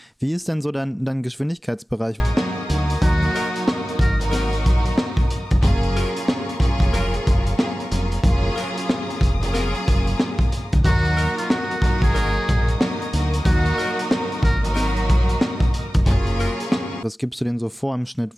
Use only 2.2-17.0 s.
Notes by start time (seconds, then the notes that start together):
Already playing: A#1 F#3 A#3 D#4 F#4 G#4 A#4 D#5 A#5 D#6
2.25 closed hi-hat
2.35 F#3 A#3 D#4 F#4 A#4, cross-stick, snare
2.69 D2 F#3 A#3 D#4 F#4 A#4, closed hi-hat
2.90 closed hi-hat
3.01 D#2 F#3 A#3 D#4 F#4 A#4, kick, closed hi-hat
3.22 closed hi-hat
3.35 F#3 D#4 A#4, closed hi-hat
3.56 closed hi-hat
3.68 cross-stick, snare
3.88 closed hi-hat
3.99 G#1 A#4, kick, closed hi-hat
4.20 F#3 A#3 D#4 F#4 A#4, closed hi-hat
4.31 F#3 D#4 A#4, snare, closed hi-hat
4.53 closed hi-hat
4.66 A#1, kick, closed hi-hat
4.85 closed hi-hat
4.98 cross-stick, snare
5.17 kick, closed hi-hat
5.30 closed hi-hat
5.51 F1, kick, closed hi-hat
5.62 F#1 F#3 A#3 C#4 F4 G#4 F5 C#6, kick, closed hi-hat
5.83 closed hi-hat
5.96 F#3 F4 A#4, closed hi-hat
6.16 closed hi-hat
6.28 cross-stick, snare
6.49 closed hi-hat
6.60 F#3 A#3 C#4 F4 G#4, kick, closed hi-hat
6.80 F1, kick, closed hi-hat
6.94 F#3 F4 A#4, closed hi-hat
7.14 closed hi-hat
7.27 F#1, kick, closed hi-hat
7.46 closed hi-hat
7.58 F#3 A#3 C#4 F4 G#4, cross-stick, snare
7.80 closed hi-hat
7.90 F1 F#3 A#3 C#4 F4 G#4, closed hi-hat
8.12 closed hi-hat
8.23 F#1 F#3 A#3 C#4 F4 G#4 D#6, kick, closed hi-hat
8.56 F#3 F4 A#4, closed hi-hat
8.78 closed hi-hat
8.89 cross-stick, snare
9.10 closed hi-hat
9.21 F1, kick, closed hi-hat
9.42 F#3 A#3 C#4 F4 G#4, closed hi-hat
9.54 F#3 F4 A#4, snare, closed hi-hat
9.75 closed hi-hat
9.88 F#1, kick, closed hi-hat
10.07 closed hi-hat
10.20 cross-stick, snare
10.39 kick, closed hi-hat
10.52 closed hi-hat
10.73 D2, kick, closed hi-hat
10.84 D#2 F#3 A#3 D#4 F#4 A#4 D#5 A#5 D#6, kick, closed hi-hat
11.05 closed hi-hat
11.17 F#3 D#4 A#4, closed hi-hat
11.37 F4, closed hi-hat
11.50 F#4, cross-stick, snare
11.71 closed hi-hat
11.82 F#3 A#3 D#4 F#4 A#4, kick, closed hi-hat
12.02 G#1 G#4, kick, closed hi-hat
12.15 F#3 D#4 A#4, closed hi-hat
12.49 A#1, kick, closed hi-hat
12.68 closed hi-hat
12.79 F#3 A#3 D#4 F#4 A#4, cross-stick, snare
13.02 closed hi-hat
13.12 D2 F#3 A#3 D#4 F#4 A#4, closed hi-hat
13.33 closed hi-hat
13.45 D#2 F#3 A#3 D#4 F#4 A#4, kick, closed hi-hat
13.66 closed hi-hat
13.79 F#3 D#4 A#4, closed hi-hat
13.99 closed hi-hat
14.11 cross-stick, snare
14.32 closed hi-hat
14.43 G#1 A#4, kick, closed hi-hat
14.63 F#3 A#3 D#4 F#4 A#4, closed hi-hat
14.74 F#3 D#4 A#4, snare, closed hi-hat
14.96 closed hi-hat
15.10 A#1, kick, closed hi-hat
15.29 closed hi-hat
15.41 cross-stick, snare
15.60 kick, closed hi-hat
15.74 closed hi-hat
15.94 F1, kick, closed hi-hat
16.06 F#1 F#3 A#3 C#4 F4 G#4 F5 C#6, kick, closed hi-hat
16.27 closed hi-hat
16.40 F#3 F4 A#4, closed hi-hat
16.60 closed hi-hat
16.72 cross-stick, snare